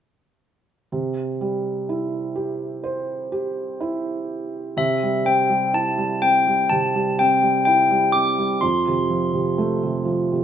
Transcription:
0.92 felt piano C3
1.41 felt piano G3
1.89 felt piano E4
2.36 felt piano G4
2.84 felt piano C5
3.32 felt piano G4
3.80 felt piano E4
4.77 felt piano C3, handbells E5
5.03 felt piano G3
5.25 felt piano C4, handbells G5
5.50 felt piano G3
5.73 felt piano E4, handbells A5
5.98 felt piano G3
6.22 felt piano C4, handbells G5
6.47 felt piano G3
6.70 felt piano C3, handbells A5
6.95 felt piano G3
7.19 felt piano C4, handbells G5
7.42 felt piano G3
7.65 felt piano E4, handbells G5
7.91 felt piano G3
8.12 felt piano C4, handbells D6
8.38 felt piano G3
8.61 felt piano F2, handbells C6
8.88 felt piano C3
9.10 felt piano F3
9.33 felt piano C3
9.58 felt piano A3
9.83 felt piano C3
10.05 felt piano F3
10.32 felt piano C3

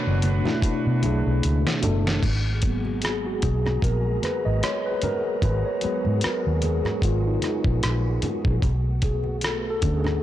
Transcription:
Already playing: tine electric piano B2 A3 D4 C#5, string machine A3 B3 D4, horn section D4 F#4 B4, soft synth lead C#5
0.07 fingered electric bass F#1
0.22 closed hi-hat, muted conga, high conga
0.43 tine electric piano B2 A3 D4, snare, low conga
0.47 tine electric piano E4
0.62 kick, closed hi-hat
0.87 fingered electric bass B2
1.01 fingered electric bass B1, tine electric piano B2 A3 D4 G#4, closed hi-hat, muted conga, high conga
1.26 fingered electric bass B1
1.43 fingered electric bass C#2, closed hi-hat
1.67 snare
1.81 tine electric piano B2 A3 D4 A4, closed hi-hat, high conga, low conga
1.85 fingered electric bass F#1
2.07 snare
2.23 fingered electric bass G#1, string machine G#3 F#4 G#4 A#5, kick, closed hi-hat, crash, low conga
2.62 tine electric piano F#3 A#3 B3, kick, closed hi-hat, muted conga
2.85 high conga
3.02 tine electric piano G#4, cross-stick, closed hi-hat
3.26 tine electric piano F#4
3.42 fingered electric bass B1, tine electric piano G#4, kick, closed hi-hat, muted conga, high conga
3.66 cross-stick, low conga
3.82 fingered electric bass A#1, tine electric piano A#4, kick, closed hi-hat
4.23 tine electric piano B4, cross-stick, closed hi-hat, muted conga, high conga
4.45 fingered electric bass G#1, tine electric piano D#5
4.63 tine electric piano C#5, cross-stick, closed hi-hat, muted conga
4.86 tine electric piano B4
5.02 tine electric piano A#4, closed hi-hat, muted conga, high conga, low conga
5.42 fingered electric bass G#1, tine electric piano B4, kick, closed hi-hat, muted conga, low conga
5.66 tine electric piano C#5
5.81 tine electric piano F#3 G#3 B3 B4, muted fingered electric bass stroke, closed hi-hat, muted conga
6.05 fingered electric bass G#2, high conga
6.21 tine electric piano A#4, muted fingered electric bass stroke, cross-stick, closed hi-hat
6.47 fingered electric bass D#2
6.62 tine electric piano G#4, closed hi-hat, muted conga, high conga
6.85 cross-stick, low conga
7.02 fingered electric bass G#1, tine electric piano F4, kick, closed hi-hat, muted conga
7.27 tine electric piano D#4
7.42 tine electric piano D#4, cross-stick, closed hi-hat, high conga
7.64 fingered electric bass A#1, kick
7.83 fingered electric bass A#1, cross-stick, closed hi-hat
8.22 closed hi-hat, high conga, low conga
8.45 fingered electric bass A#1, kick
8.62 fingered electric bass B1, string machine A3 B3 F#4, kick, closed hi-hat, low conga
9.02 tine electric piano G#4, kick, closed hi-hat
9.23 high conga
9.41 tine electric piano A4, cross-stick, closed hi-hat, muted conga
9.70 tine electric piano A4
9.82 fingered electric bass D2, tine electric piano A3 C#4 D4, kick, closed hi-hat, high conga
9.97 tine electric piano G#4
10.04 cross-stick, low conga

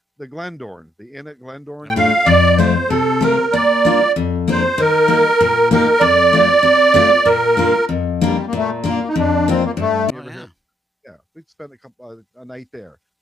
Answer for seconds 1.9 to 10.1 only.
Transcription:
Already playing: steel-string acoustic guitar A2
1.96 steel-string acoustic guitar A3 D4 F4, accordion F5
2.26 steel-string acoustic guitar F2, accordion D5
2.57 steel-string acoustic guitar A3 C4 F4, accordion C5
2.90 steel-string acoustic guitar C3, accordion A4
3.21 steel-string acoustic guitar A3 C4 F4, accordion A#4
3.53 steel-string acoustic guitar A#2, accordion D5
3.85 steel-string acoustic guitar A#3 D4 F4
4.16 steel-string acoustic guitar F2
4.48 steel-string acoustic guitar A#3 D4 F4, accordion C5
4.78 steel-string acoustic guitar D#3, accordion A#4
5.08 steel-string acoustic guitar A#3 D#4 G4
5.41 steel-string acoustic guitar A#2
5.71 steel-string acoustic guitar A#3 D#4 G4, accordion A#4
6.00 steel-string acoustic guitar F2, accordion D5
6.33 steel-string acoustic guitar A3 C4 F4
6.63 steel-string acoustic guitar C3
6.94 steel-string acoustic guitar A3 C4 F4
7.25 steel-string acoustic guitar A#2, accordion A#4
7.57 steel-string acoustic guitar A#3 D4 F4
7.89 steel-string acoustic guitar F2
8.21 accordion G3, steel-string acoustic guitar A#3 D4 F4
8.47 accordion A#3
8.53 steel-string acoustic guitar A#2
8.57 accordion A3
8.84 steel-string acoustic guitar A#3 D4 F4
8.88 accordion A#3
9.08 accordion D#4
9.16 steel-string acoustic guitar F2, accordion D4
9.48 steel-string acoustic guitar A#3 D4 F4, accordion C4
9.65 accordion A#3
9.77 steel-string acoustic guitar G2, accordion A3

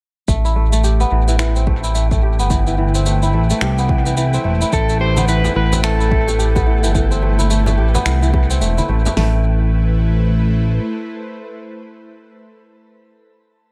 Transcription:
0.28 analog synth bass A1, kora A3, synth drone A3 E4 B4, synth texture G5, kick, shaker
0.45 kora E4, shaker
0.56 kora A3
0.72 kora A3, shaker
0.84 kora G4, shaker
1.00 kora B3, shaker
1.11 analog synth bass A1, kora E3
1.28 kora E3, shaker
1.39 kora E3, finger snap, shaker
1.56 kora C4, shaker
1.67 kora A3, kick
1.84 kora E4, shaker
1.95 kora A3, shaker
2.11 kora A3, kick, shaker
2.23 kora G4
2.39 analog synth bass G1, kora B3, shaker
2.50 kora E3, kick, shaker
2.67 kora E3, shaker
2.78 kora E3
2.95 kora C4, shaker
3.06 kora A3, shaker
3.23 kora E4, shaker
3.33 analog synth bass A1, kora A3
3.50 kora A3, shaker
3.61 analog synth bass C2, kora G4, finger snap, shaker
3.78 kora B3, shaker
3.89 kora E3, kick
4.06 kora E3, shaker
4.17 kora E3, shaker
4.34 kora C4, shaker
4.45 analog synth bass E1, kora A3
4.61 kora E4, shaker
4.73 analog synth bass A1, kora A3, electric slide guitar A4, kick, shaker
4.89 kora A3, shaker
5.00 kora G4, electric slide guitar C5
5.16 kora B3, high conga, shaker
5.28 kora E3, electric slide guitar B4, shaker
5.44 kora E3, low conga, shaker
5.56 analog synth bass A1, kora E3, electric slide guitar B4
5.72 kora C4, low conga, shaker
5.83 kora A3, electric slide guitar A4, finger snap, shaker
6.00 kora E4, shaker
6.11 kora A3, kick
6.27 kora A3, high bongo, shaker
6.38 kora G4, shaker
6.55 kora B3, kick, high bongo, shaker
6.66 kora E3
6.83 analog synth bass G1, kora E3, high conga, shaker
6.94 kora E3, kick, shaker
7.11 kora C4, shaker
7.22 kora A3, high bongo
7.39 kora E4, high bongo, high conga, shaker
7.50 kora A3, shaker
7.66 kora A3, low conga, shaker
7.78 analog synth bass A1, kora G4
7.95 kora B3, low conga, shaker
8.06 analog synth bass C2, kora E3, finger snap, shaker
8.22 kora E3, high conga, shaker
8.34 kora E3, kick, high bongo
8.50 kora C4, high conga, shaker
8.61 analog synth bass E1, kora A3, shaker
8.78 kora E4, high conga, shaker
8.89 analog synth bass A1, kora A3
9.06 kora A3, high bongo, low conga, shaker
9.17 analog synth bass A1, kora A3, synth drone A3 E4 B4 C5, snare, open hi-hat

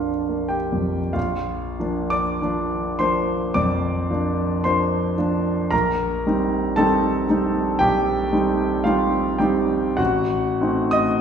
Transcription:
Already playing: grand piano A#1 F2 F3 A#3 D4 F4 F5, french horn D4
0.28 grand piano A#3
0.49 grand piano G4 G5
0.72 grand piano F2
1.13 grand piano A#1 F4 F5
1.80 grand piano F3 A#3 D4
2.10 grand piano D5 D6
2.42 grand piano F3 A#3 D4
2.99 grand piano F3 A#3 D4 C5 C6
3.54 grand piano F2 D5 D6
4.10 grand piano F3 A#3 D4
4.64 grand piano F3 A#3 D4 C5 C6
5.18 grand piano F3 A#3 D4
5.71 grand piano A#1 A#4 A#5
6.27 grand piano G3 C4 D#4
6.76 grand piano G3 C4 D#4 A4 A5
7.29 grand piano G3 C4 D#4
7.79 grand piano A#1 G4 G5
8.33 grand piano G3 C4 D#4
8.84 grand piano G3 C4 D#4 F4 F5
9.38 grand piano G3 C4 D#4 G4 G5
9.97 grand piano A1 F#4 F#5
10.61 grand piano A3 C4 D#4
10.91 grand piano D#5 D#6

